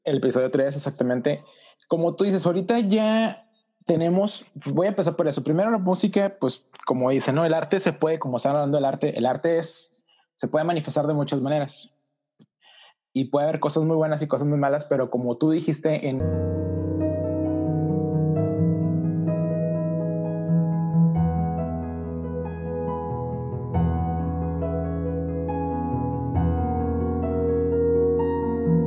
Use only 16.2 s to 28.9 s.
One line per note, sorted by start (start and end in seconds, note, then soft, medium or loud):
16.20 18.38 F#2 medium
16.20 17.65 D#3 soft
16.20 17.44 B3 soft
16.20 16.76 B4 soft
16.20 17.64 C#5 medium
16.20 16.99 D#5 medium
16.32 17.22 A4 soft
16.55 17.00 D#4 soft
16.77 19.49 B4 soft
17.00 18.40 D#4 soft
17.00 18.40 D#5 medium
17.23 18.40 A4 soft
17.44 18.80 B3 soft
17.44 18.40 F#5 medium
17.66 18.11 D#3 soft
17.89 18.39 F#3 soft
18.13 18.40 D#3 soft
18.36 21.18 G#2 medium
18.36 21.56 E5 medium
18.58 20.46 E3 soft
18.81 20.23 B3 soft
19.04 19.98 G#4 soft
19.26 19.73 E4 soft
19.26 21.19 D#5 medium
19.50 22.22 B4 soft
19.74 23.64 E4 soft
20.00 21.81 G#4 soft
20.24 21.56 B3 soft
20.24 22.43 G#5 medium
20.48 20.91 E3 soft
20.72 21.36 G#3 soft
20.93 21.19 E3 soft
21.15 23.73 E2 medium
21.15 21.89 F#5 medium
21.37 22.86 G#3 soft
21.57 22.02 B3 soft
21.57 24.60 E5 medium
21.82 22.44 G#4 soft
22.03 22.64 B3 soft
22.24 24.60 B4 medium
22.45 24.40 G#4 medium
22.45 25.47 G#5 medium
22.65 23.95 B3 soft
22.87 23.31 G#3 soft
22.87 26.36 B5 medium
23.09 23.51 B2 soft
23.32 26.37 G#3 soft
23.52 23.77 B2 soft
23.74 26.34 E2 medium
23.74 25.19 F#5 loud
23.97 25.69 B3 medium
24.19 25.47 C#4 medium
24.41 25.27 G#4 medium
24.61 25.04 B4 medium
24.61 27.21 E5 medium
24.84 27.47 C#5 medium
25.05 26.38 B4 medium
25.28 26.38 G#4 medium
25.48 26.78 C#4 soft
25.48 26.37 G#5 medium
25.70 26.11 B3 soft
25.91 26.37 B2 medium
26.13 26.37 B3 medium
26.34 28.87 E2 medium
26.34 28.87 F#5 loud
26.57 28.40 A#3 soft
26.80 28.17 C#4 medium
27.00 27.94 F#4 medium
27.22 27.70 A#4 medium
27.22 28.87 E5 medium
27.48 28.87 C#5 medium
27.72 28.87 A#4 medium
27.95 28.87 F#4 medium
28.18 28.87 C#4 soft
28.18 28.87 A#5 medium
28.42 28.87 A#3 medium
28.65 28.87 E3 medium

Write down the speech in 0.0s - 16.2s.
El episodio 3, exactamente. Como tú dices, ahorita ya tenemos, voy a empezar por eso. Primero la música, pues como dice, ¿no? El arte se puede, como están hablando del arte, el arte es, se puede manifestar de muchas maneras y puede haber cosas muy buenas y cosas muy malas, pero como tú dijiste en,